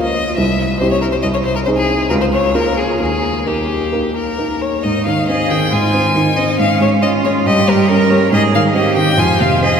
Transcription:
0.00 0.40 C#2 soft
0.00 0.33 A#3 soft
0.00 0.34 F4 soft
0.00 0.34 A#4 soft
0.00 0.36 D#5 medium
0.37 0.79 C2 soft
0.37 0.79 E5 medium
0.80 1.20 C4 soft
0.80 1.20 E4 soft
0.80 1.20 G4 soft
0.80 0.91 C5 medium
0.92 1.01 C#5 medium
1.02 1.06 A#4 medium
1.12 1.17 C5 medium
1.22 1.65 C2 soft
1.22 1.27 D#5 medium
1.34 1.38 C#5 medium
1.44 1.55 C5 medium
1.56 1.60 A#4 medium
1.66 2.06 C4 soft
1.66 2.06 D#4 soft
1.66 2.07 G#4 soft
1.66 1.70 C5 medium
1.77 2.09 G#4 medium
2.10 2.53 C#2 medium
2.10 2.14 A#4 medium
2.21 2.26 C5 medium
2.33 2.56 C#5 medium
2.55 2.96 A#3 soft
2.55 2.96 F4 soft
2.55 2.79 A#4 medium
2.55 2.96 A#4 soft
2.78 3.00 G#4 medium
3.00 3.45 D#2 soft
3.00 3.49 G#4 medium
3.46 3.88 A#3 soft
3.46 3.89 D#4 soft
3.46 4.15 G4 soft
3.46 3.89 A#4 soft
3.92 4.35 A#3 soft
3.92 4.35 D#4 soft
3.92 4.35 A#4 soft
4.16 4.63 A#4 soft
4.38 4.80 A#3 soft
4.38 4.81 D#4 soft
4.38 4.81 A#4 soft
4.62 4.85 C#5 soft
4.83 5.70 G#2 soft
4.83 5.25 D#4 soft
4.83 5.05 D#5 soft
5.06 5.42 D#3 soft
5.06 5.28 F5 medium
5.28 5.64 C4 soft
5.28 5.71 G#4 soft
5.28 5.51 D#5 medium
5.50 5.86 D#3 soft
5.50 5.74 G5 medium
5.72 6.56 G#2 soft
5.72 6.17 F4 soft
5.72 6.38 G#5 medium
5.94 6.29 C4 soft
6.15 6.50 D#3 soft
6.15 6.60 D#4 soft
6.37 6.59 C4 soft
6.37 6.58 D#5 medium
6.59 7.44 G#2 soft
6.59 7.02 C#4 soft
6.59 6.80 F5 medium
6.80 7.16 G#3 soft
6.80 6.90 C#5 medium
7.02 7.37 C#4 soft
7.02 7.48 F4 medium
7.02 7.11 D#5 medium
7.24 7.46 G#3 soft
7.24 7.33 C#5 medium
7.46 8.30 G2 medium
7.46 7.92 G4 soft
7.46 7.71 D#5 medium
7.68 8.02 G3 soft
7.68 8.12 A#4 medium
7.89 8.24 C#4 soft
7.89 8.32 A#4 medium
8.10 8.32 G3 soft
8.10 8.32 C#5 medium
8.32 9.16 G#2 soft
8.32 8.75 G#4 medium
8.32 8.42 D#5 medium
8.54 8.88 D#3 soft
8.54 8.63 F5 medium
8.74 9.10 C4 soft
8.74 9.20 G4 medium
8.74 8.96 D#5 medium
8.97 9.19 D#3 soft
8.97 9.21 G5 medium
9.18 9.80 F2 medium
9.18 9.62 F4 soft
9.18 9.42 G#5 medium
9.40 9.76 C3 soft
9.40 9.63 F5 medium
9.62 9.80 C4 soft
9.62 9.80 G#4 soft
9.62 9.80 D#5 medium

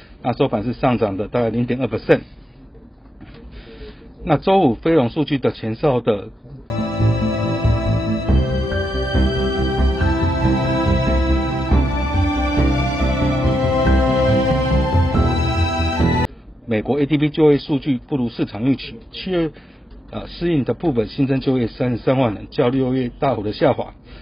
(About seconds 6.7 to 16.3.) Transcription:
6.70 8.24 E3 medium
6.70 8.25 C4 medium
6.70 8.29 E4 medium
6.70 8.29 D5 medium
6.70 8.26 E6 medium
6.78 6.87 A2 soft
6.78 6.91 A3 medium
6.99 7.09 A1 medium
6.99 7.12 A2 medium
6.99 7.08 A2 medium
6.99 taiko medium
7.22 7.30 A2 soft
7.22 7.35 A3 medium
7.43 7.52 A1 medium
7.43 7.52 A1 soft
7.43 7.56 A2 medium
7.43 7.52 A2 soft
7.64 7.77 A2 medium
7.64 7.73 A2 medium
7.64 taiko medium
7.86 7.95 A1 soft
7.86 7.94 A1 medium
7.86 7.94 A2 soft
7.86 7.99 A2 medium
8.07 8.16 A2 medium
8.07 8.20 A3 medium
8.28 8.37 C2 medium
8.28 8.42 C2 medium
8.28 8.38 C2 medium
8.28 8.36 C3 medium
8.28 11.54 E3 medium
8.28 11.54 C4 medium
8.28 10.00 G4 medium
8.28 8.70 C5 medium
8.28 9.97 G6 loud
8.28 taiko loud
8.50 8.63 C2 medium
8.71 8.84 C2 medium
8.71 9.14 D5 medium
8.71 9.99 G6 soft
8.71 taiko low medium
8.93 9.06 C2 soft
8.93 9.01 C3 soft
9.14 9.23 C2 medium
9.14 9.28 C2 loud
9.14 9.22 C3 medium
9.14 9.57 E5 medium
9.14 taiko medium
9.36 9.49 C2 medium
9.36 9.44 C3 medium
9.58 9.71 C2 medium
9.58 9.66 C2 medium
9.58 9.67 C2 medium
9.58 9.66 C3 soft
9.58 10.00 G5 medium
9.78 9.92 C2 medium
9.78 9.87 C3 medium
9.78 taiko medium
10.00 10.13 C2 medium
10.00 10.09 C2 medium
10.00 10.09 C2 soft
10.00 10.08 C3 medium
10.00 11.68 E4 loud
10.00 10.43 A5 medium
10.00 11.72 E6 medium
10.00 12.54 G6 medium
10.00 taiko low soft
10.21 10.30 C3 medium
10.21 10.35 C3 medium
10.21 taiko low soft
10.43 10.56 C2 medium
10.43 10.51 C2 medium
10.43 10.52 C2 medium
10.43 10.51 C3 medium
10.43 10.86 G5 medium
10.43 taiko medium
10.64 10.72 C3 soft
10.64 10.78 C3 medium
10.86 10.94 C2 medium
10.86 10.95 C2 medium
10.86 11.00 C2 medium
10.86 10.94 C3 medium
10.86 11.29 E5 medium
10.86 taiko low medium
11.07 11.21 C2 medium
11.07 11.15 C3 medium
11.07 taiko medium
11.28 11.37 C2 medium
11.28 11.42 C2 medium
11.28 11.37 C3 soft
11.28 11.71 G5 medium
11.50 11.58 C3 medium
11.50 11.63 C3 medium
11.71 11.84 C2 medium
11.71 11.80 C2 medium
11.71 11.79 C3 medium
11.71 15.10 E3 medium
11.71 15.10 C4 medium
11.71 13.40 D4 medium
11.71 12.14 A5 medium
11.71 13.39 D6 loud
11.71 taiko loud
11.93 12.06 C2 medium
12.14 12.27 C2 medium
12.14 12.57 G5 medium
12.14 taiko low medium
12.35 12.48 C2 medium
12.35 12.44 C3 medium
12.57 12.70 C2 medium
12.57 12.65 C2 medium
12.57 12.66 C3 medium
12.57 13.00 F5 medium
12.57 taiko medium
12.78 12.91 C2 medium
12.78 12.87 C3 medium
12.99 13.08 C2 medium
12.99 13.13 C2 medium
12.99 13.09 C2 medium
12.99 13.08 C3 medium
12.99 13.41 E5 medium
13.21 13.34 C2 loud
13.21 13.29 C3 medium
13.21 taiko medium
13.42 13.55 C2 medium
13.42 13.52 C2 medium
13.42 13.51 C3 medium
13.42 15.14 C4 loud
13.42 14.27 E5 medium
13.42 15.15 C6 loud
13.42 taiko low medium
13.63 13.76 C3 medium
13.63 13.72 C3 medium
13.63 taiko low medium
13.85 13.94 C2 medium
13.85 13.98 C2 medium
13.85 13.95 C2 loud
13.85 13.94 C3 medium
13.85 16.25 G6 medium
13.85 taiko medium
14.07 14.15 C3 medium
14.07 14.20 C3 medium
14.28 14.37 C2 medium
14.28 14.42 C2 medium
14.28 14.38 C2 medium
14.28 14.36 C3 medium
14.28 14.71 G5 medium
14.28 taiko low-mid medium
14.50 14.63 C2 medium
14.50 14.58 C3 loud
14.50 taiko mid medium
14.70 14.80 C2 medium
14.70 14.84 C2 medium
14.70 14.80 C2 medium
14.70 14.79 C3 medium
14.70 15.13 A5 medium
14.70 taiko mid loud
14.93 15.01 C3 medium
14.93 15.06 C3 medium
14.93 taiko low loud
15.14 15.23 E1 medium
15.14 15.24 E1 medium
15.14 15.27 E2 medium
15.14 15.23 E2 medium
15.14 16.25 G3 medium
15.14 16.25 B3 loud
15.14 16.00 E4 medium
15.14 15.98 G5 medium
15.14 15.98 E6 loud
15.14 16.25 E6 medium
15.14 taiko loud
15.36 15.49 E2 medium
15.57 15.70 E2 medium
15.57 taiko low medium
15.79 15.87 E2 medium
15.79 15.92 E2 medium
15.99 16.08 E1 medium
15.99 16.09 E1 loud
15.99 16.13 E2 loud
15.99 16.08 E2 loud
15.99 16.25 B4 loud
15.99 16.25 A5 loud
15.99 16.25 B6 loud
15.99 taiko medium
16.22 16.25 E2 medium

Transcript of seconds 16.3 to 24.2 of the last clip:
美国 ADP 就业数据不如市场预期，七月。呃，适应的部分新增就业三十三万人，较六月大幅的下滑，